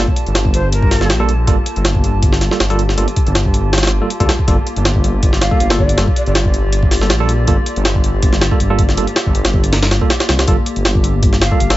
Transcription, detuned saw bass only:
0.27 G1
1.10 A#1
1.47 G1
1.76 G1
2.60 G1
2.98 G1
3.27 G1
3.92 G1
4.20 D2
4.48 G1
4.76 G1
5.60 G1
5.98 G1
6.27 G1
7.10 A#1
7.48 G1
7.77 G1
8.60 G1
8.98 G1
9.26 G1
10.29 C2
10.48 G1
10.76 G1
11.60 G1

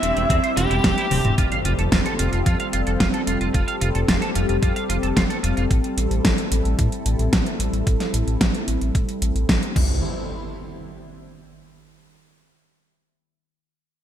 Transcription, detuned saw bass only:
0.03 E1
0.16 E1
0.30 E2
0.57 E1
0.70 E1
0.84 E1
1.11 D1
1.25 E1
1.38 F1
1.65 F1
1.79 F1
1.92 F1
2.19 F1
2.33 F1
2.46 F2
2.73 F1
2.87 F1
3.00 F1
3.27 F1
3.41 F1
3.54 F1
3.81 F1
3.95 F1
4.08 F1
4.35 F1
4.49 F1
4.62 F2
4.90 F1
5.03 F1
5.16 F1
5.44 F1
5.57 F1
5.71 A1
5.97 A1
6.11 A1
6.25 A1
6.52 A1
6.65 A1
6.79 A2
7.06 A1
7.19 A1
7.33 A1
7.60 A1
7.73 A1
7.87 A1
8.14 A1
8.27 A1
8.41 A1
8.68 A1
8.81 A1
8.95 A2
9.22 A1
9.35 A1
9.49 A1
9.76 C2

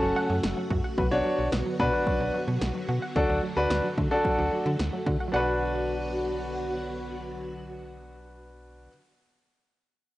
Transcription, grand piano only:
Already playing: C#4 F#4 A4
0.98 F#4 B4
1.11 D4 F#4 C#5
1.80 D4 F#4 B4
3.16 D4 F#4 A4
3.57 D4 F#4 B4
4.11 D4 F#4 A4
5.32 D4 F#4
5.36 B4

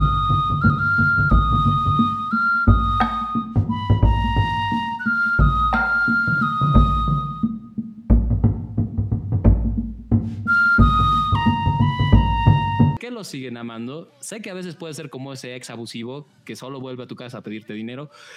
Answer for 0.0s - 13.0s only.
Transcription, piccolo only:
Already playing: D#6
0.61 F6
0.70 D#6
0.79 F6
1.30 D#6
2.31 F6
2.67 D#6
3.70 B5
4.03 A#5
5.00 F#6
5.06 F6
5.33 F6
5.41 D#6
5.74 F6
6.42 D#6
10.47 F6
10.80 D#6
11.35 A#5
11.82 B5
12.15 A#5

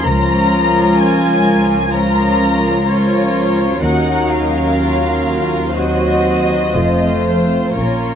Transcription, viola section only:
0.06 F3 C#4
1.93 F3 C#4
2.89 F3 C#4
3.83 F#3 C#4
5.75 F#3 C4
6.75 A3 C4
7.79 A#3 C#4

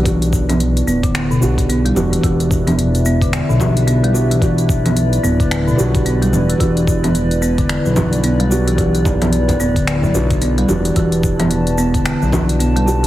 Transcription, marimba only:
0.05 E3
0.49 B3
0.87 B3
1.03 D3
1.31 B2
1.69 B3
1.85 G3
2.13 E3
2.24 E3
2.67 B3
3.06 B3
3.22 D3
3.49 B2
3.87 B3
4.04 G3
4.31 E3
4.42 E3
4.85 B3
5.24 B3
5.40 D3
5.67 B2
6.06 B3
6.22 G3
6.49 E3
6.60 E3
7.04 B3
7.42 B3
7.58 D3
7.86 F#3
8.24 B3
8.40 G3
8.67 E3
8.78 E3
9.22 B3
9.60 B3
9.76 D3
10.04 F#3
10.42 B3
10.58 G3
10.85 E3
10.96 E3
11.40 B3
11.78 B3
11.94 D3
12.22 F#3
12.60 B3
12.76 G3
13.03 E3

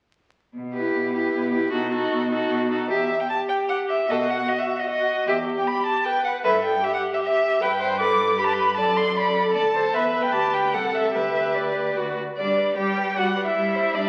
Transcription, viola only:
0.75 E4
1.14 E4
1.53 E4
1.72 D#4
1.92 D#4
2.30 D#4
2.71 D#4
3.30 G4
4.09 F#4
4.89 F#4
5.27 G4
6.05 B4
6.44 A4
6.83 G4
7.61 B4
8.00 A4
8.38 G4
8.76 A4
9.15 A4
9.94 B4
10.34 G4
10.74 A4
11.14 B4
12.37 G3
12.77 G3
13.18 G3
13.57 G3
13.95 G3

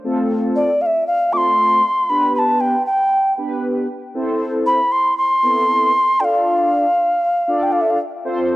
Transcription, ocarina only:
0.56 D5
0.81 F5
0.86 E5
1.07 F5
1.33 D6
1.37 C6
2.10 B5
2.35 A5 B5
2.61 G5
2.86 G5
4.66 B5
4.92 C6
5.17 C6
6.20 G5
6.24 F5
7.63 G5
7.72 F5
7.81 E5
7.90 F5

